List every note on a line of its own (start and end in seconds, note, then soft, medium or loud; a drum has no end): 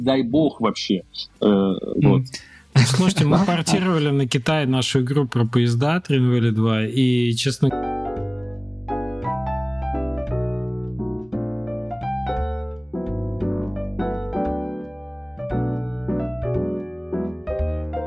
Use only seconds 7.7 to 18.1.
7.70 8.14 G1 medium
7.70 8.16 B3 medium
7.70 8.16 D4 medium
7.70 8.16 F#4 medium
7.70 8.17 A4 medium
7.70 7.84 F#5 medium
7.83 8.04 G5 medium
8.05 8.50 G#4 medium
8.05 8.50 B4 medium
8.05 8.38 F5 medium
8.16 9.18 G1 medium
8.89 9.23 B3 medium
8.89 9.24 D4 medium
8.89 9.24 F4 soft
8.89 9.24 G#4 medium
8.89 9.22 B4 medium
8.89 9.22 F5 medium
8.89 9.24 G#5 medium
9.22 10.23 C2 medium
9.22 9.29 B5 loud
9.26 9.46 E5 medium
9.26 9.78 G5 medium
9.46 9.91 E5 medium
9.46 9.78 A5 loud
9.82 9.93 G5 medium
9.93 10.13 B3 medium
9.93 10.13 D4 medium
9.93 10.14 E4 medium
9.93 10.14 G4 medium
9.93 10.17 E5 medium
10.18 10.22 D5 medium
10.27 11.16 B1 medium
10.27 10.62 D#5 medium
10.31 10.83 F#4 medium
10.31 10.83 A4 medium
10.98 11.18 A3 medium
10.98 11.18 D#4 soft
10.98 11.18 F4 soft
10.98 11.19 F#4 medium
11.20 muted upright bass stroke soft
11.32 11.98 A#1 medium
11.32 11.85 A3 medium
11.32 11.85 C4 medium
11.32 11.86 D4 medium
11.32 11.86 F4 medium
11.67 11.90 D5 medium
11.91 12.03 F5 medium
12.01 12.34 C2 medium
12.01 12.26 G5 loud
12.27 12.71 A4 medium
12.27 12.71 C5 medium
12.27 12.58 F#5 loud
12.36 13.02 D2 medium
12.94 13.39 F#3 medium
12.94 13.39 B3 medium
12.94 13.39 C4 medium
12.94 13.40 E4 medium
13.06 13.39 G#1 medium
13.40 14.29 G1 medium
13.40 13.62 F#3 medium
13.40 13.62 A3 medium
13.40 13.62 B3 medium
13.40 13.62 D4 medium
13.76 13.81 D5 medium
13.99 14.10 F#3 medium
13.99 14.10 A3 medium
13.99 14.10 B3 medium
13.99 14.11 E4 medium
13.99 14.44 A4 medium
13.99 14.35 B4 medium
13.99 14.21 F#5 medium
14.33 14.44 D2 medium
14.33 14.79 F#3 medium
14.33 14.79 A3 medium
14.33 14.79 B3 medium
14.33 14.80 D4 medium
14.33 15.35 B4 medium
14.33 15.35 D5 medium
14.33 15.34 G5 medium
14.45 15.34 D2 medium
15.37 15.49 C2 medium
15.37 15.51 D5 medium
15.49 16.38 B1 medium
15.49 15.71 F#3 medium
15.49 15.72 A3 medium
15.49 15.72 B3 medium
15.49 15.72 D4 medium
15.49 16.17 A4 medium
15.49 16.17 D5 medium
15.49 16.22 F#5 medium
16.08 16.19 F#3 medium
16.08 16.19 A3 medium
16.08 16.19 B3 medium
16.08 16.20 D4 medium
16.19 16.43 E5 medium
16.42 16.54 B2 medium
16.42 17.44 F#4 medium
16.42 17.44 G#4 medium
16.42 17.50 D5 medium
16.54 17.43 E2 medium
16.54 16.75 F#3 medium
16.54 16.76 G#3 medium
16.54 16.76 B3 medium
16.54 16.76 D4 medium
17.13 17.23 F#3 medium
17.13 17.24 G#3 medium
17.13 17.24 B3 medium
17.13 17.24 E4 medium
17.47 17.58 D2 medium
17.47 17.93 G4 medium
17.47 17.92 C5 medium
17.47 17.79 D#5 medium
17.59 18.07 D#2 medium
17.93 18.07 A#4 medium
17.93 18.07 C5 medium
17.93 18.07 F5 medium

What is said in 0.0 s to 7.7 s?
дай бог вообще. Э, вот. Слушайте, мы портировали на Китай нашу игру про поезда Тринвели 2, и, честно